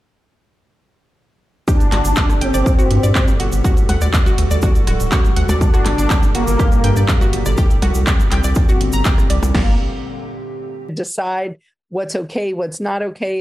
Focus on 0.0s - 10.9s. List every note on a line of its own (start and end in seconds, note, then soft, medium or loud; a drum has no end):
1.68 9.60 G2 medium
1.68 3.62 A#2 medium
1.68 9.60 G3 medium
1.68 2.43 D4 loud
1.68 1.75 G4 medium
1.68 3.63 G4 medium
1.68 7.54 A4 medium
1.68 1.75 G5 medium
1.68 kick loud
1.68 closed hi-hat soft
1.68 cabasa medium
1.80 closed hi-hat soft
1.80 cabasa soft
1.92 2.01 G1 loud
1.92 1.99 F#4 medium
1.92 1.99 F#5 medium
1.92 clap medium
1.92 closed hi-hat loud
1.92 percussion blips medium
2.05 2.14 G1 medium
2.05 closed hi-hat soft
2.05 cabasa medium
2.16 2.24 G4 medium
2.16 2.24 G5 medium
2.16 kick loud
2.16 clap loud
2.16 closed hi-hat soft
2.16 cabasa medium
2.30 cross-stick medium
2.30 closed hi-hat soft
2.30 cabasa soft
2.41 2.51 G1 loud
2.41 3.30 C4 loud
2.41 2.49 G5 medium
2.41 2.49 G6 medium
2.41 closed hi-hat loud
2.54 2.63 G1 medium
2.54 2.61 D5 medium
2.54 2.61 D6 medium
2.54 closed hi-hat soft
2.54 cabasa medium
2.66 kick loud
2.66 closed hi-hat soft
2.66 cabasa medium
2.79 2.85 F#4 medium
2.79 2.85 F#5 medium
2.79 closed hi-hat soft
2.79 cabasa soft
2.91 3.00 G2 medium
2.91 closed hi-hat loud
3.03 3.12 G2 medium
3.03 3.10 D5 medium
3.03 3.10 D6 medium
3.03 closed hi-hat soft
3.03 cabasa medium
3.15 3.22 G4 medium
3.15 3.22 G5 medium
3.15 kick loud
3.15 cross-stick medium
3.15 clap loud
3.15 closed hi-hat soft
3.15 cabasa medium
3.28 closed hi-hat soft
3.28 cabasa soft
3.40 3.49 G1 medium
3.40 3.47 F#4 medium
3.40 3.47 F#5 medium
3.40 closed hi-hat loud
3.52 3.61 G1 medium
3.52 closed hi-hat soft
3.52 cabasa medium
3.64 5.59 D3 medium
3.64 5.59 F#4 medium
3.64 3.72 F#4 medium
3.64 3.72 F#5 medium
3.64 kick loud
3.64 closed hi-hat soft
3.64 cabasa medium
3.77 closed hi-hat soft
3.77 cabasa soft
3.89 3.98 D2 medium
3.89 3.96 F#5 medium
3.89 3.96 F#6 medium
3.89 closed hi-hat loud
3.89 percussion blips medium
4.01 4.10 D2 medium
4.01 4.08 D5 medium
4.01 4.08 D6 medium
4.01 cross-stick medium
4.01 closed hi-hat soft
4.01 cabasa medium
4.14 kick loud
4.14 clap loud
4.14 closed hi-hat soft
4.14 cabasa medium
4.26 4.33 F#4 medium
4.26 4.33 F#5 medium
4.26 closed hi-hat soft
4.26 cabasa soft
4.38 4.47 D2 medium
4.38 closed hi-hat loud
4.51 4.59 D2 medium
4.51 4.58 D5 medium
4.51 4.58 D6 medium
4.51 closed hi-hat soft
4.51 cabasa medium
4.62 4.70 F#4 medium
4.62 4.70 F#5 medium
4.62 kick loud
4.62 closed hi-hat soft
4.62 cabasa medium
4.75 closed hi-hat soft
4.75 cabasa soft
4.87 4.96 D1 loud
4.87 4.95 F#4 medium
4.87 4.95 F#5 medium
4.87 cross-stick medium
4.87 closed hi-hat loud
5.00 5.09 D1 medium
5.00 closed hi-hat soft
5.00 cabasa medium
5.12 5.19 F#4 medium
5.12 5.19 F#5 medium
5.12 kick loud
5.12 clap loud
5.12 closed hi-hat soft
5.12 cabasa medium
5.25 closed hi-hat soft
5.25 cabasa soft
5.36 5.46 D2 medium
5.36 5.44 F#5 medium
5.36 5.44 F#6 medium
5.36 closed hi-hat loud
5.49 5.58 D2 medium
5.49 5.56 D5 medium
5.49 5.56 D6 medium
5.49 closed hi-hat soft
5.49 percussion blips medium
5.49 cabasa medium
5.61 7.56 A#2 medium
5.61 6.25 D4 loud
5.61 9.51 G4 medium
5.61 kick loud
5.61 closed hi-hat soft
5.61 cabasa medium
5.74 5.81 F#4 medium
5.74 5.81 F#5 medium
5.74 cross-stick medium
5.74 closed hi-hat soft
5.74 cabasa soft
5.86 5.95 G1 loud
5.86 clap medium
5.86 closed hi-hat loud
5.86 percussion blips medium
5.98 6.07 G1 medium
5.98 6.05 D5 medium
5.98 6.05 D6 medium
5.98 closed hi-hat soft
5.98 cabasa medium
6.10 6.17 G4 medium
6.10 6.17 G5 medium
6.10 kick loud
6.10 clap loud
6.10 closed hi-hat soft
6.10 cabasa medium
6.23 closed hi-hat soft
6.23 cabasa soft
6.35 6.44 G1 medium
6.35 7.24 A#3 loud
6.35 6.42 F#4 medium
6.35 6.42 F#5 medium
6.35 closed hi-hat loud
6.47 6.56 G1 medium
6.47 closed hi-hat soft
6.47 cabasa medium
6.59 6.67 G4 medium
6.59 6.67 G5 medium
6.59 kick loud
6.59 cross-stick medium
6.59 closed hi-hat soft
6.59 cabasa medium
6.72 closed hi-hat soft
6.72 cabasa soft
6.84 6.93 G2 medium
6.84 6.91 G5 medium
6.84 6.91 G6 medium
6.84 closed hi-hat loud
6.96 7.05 G2 medium
6.96 7.04 D5 medium
6.96 7.04 D6 medium
6.96 closed hi-hat soft
6.96 cabasa medium
7.08 kick loud
7.08 clap loud
7.08 closed hi-hat soft
7.08 cabasa medium
7.21 7.28 F#4 medium
7.21 7.28 F#5 medium
7.21 closed hi-hat soft
7.21 cabasa soft
7.33 7.42 G1 medium
7.33 closed hi-hat loud
7.46 7.54 G1 medium
7.46 7.53 D5 medium
7.46 7.53 D6 medium
7.46 cross-stick medium
7.46 closed hi-hat soft
7.46 cabasa medium
7.57 9.53 D3 medium
7.57 9.53 C4 medium
7.57 7.65 G4 medium
7.57 7.65 G5 medium
7.57 kick loud
7.57 closed hi-hat soft
7.57 cabasa medium
7.70 closed hi-hat soft
7.70 cabasa soft
7.82 7.92 C2 loud
7.82 7.90 F#4 medium
7.82 7.90 F#5 medium
7.82 closed hi-hat loud
7.82 percussion blips medium
7.95 8.04 C2 medium
7.95 closed hi-hat soft
7.95 cabasa medium
8.07 8.14 G4 medium
8.07 8.14 G5 medium
8.07 kick loud
8.07 clap loud
8.07 closed hi-hat soft
8.07 cabasa medium
8.20 closed hi-hat soft
8.20 cabasa soft
8.32 8.41 C2 loud
8.32 8.39 G5 medium
8.32 8.39 G6 medium
8.32 cross-stick medium
8.32 clap medium
8.32 closed hi-hat loud
8.44 8.53 C2 medium
8.44 8.51 D5 medium
8.44 8.51 D6 medium
8.44 closed hi-hat soft
8.44 cabasa medium
8.55 kick loud
8.55 closed hi-hat soft
8.55 cabasa medium
8.69 8.76 F#4 medium
8.69 8.76 F#5 medium
8.69 closed hi-hat soft
8.69 cabasa soft
8.81 8.90 G1 medium
8.81 closed hi-hat loud
8.92 9.02 G1 medium
8.92 9.00 A#5 loud
8.92 9.00 A#6 medium
8.92 closed hi-hat soft
8.92 cabasa medium
9.05 9.10 G5 medium
9.05 9.10 G6 medium
9.05 kick loud
9.05 clap loud
9.05 closed hi-hat soft
9.05 cabasa medium
9.18 cross-stick medium
9.18 closed hi-hat soft
9.18 cabasa soft
9.30 9.39 C2 medium
9.30 9.41 D5 medium
9.30 9.41 D6 medium
9.30 closed hi-hat loud
9.43 9.51 C2 medium
9.43 closed hi-hat soft
9.43 percussion blips medium
9.43 cabasa medium
9.55 9.77 G1 loud
9.55 9.73 A#3 medium
9.55 9.78 G4 medium
9.55 kick loud
9.55 snare loud
9.55 crash medium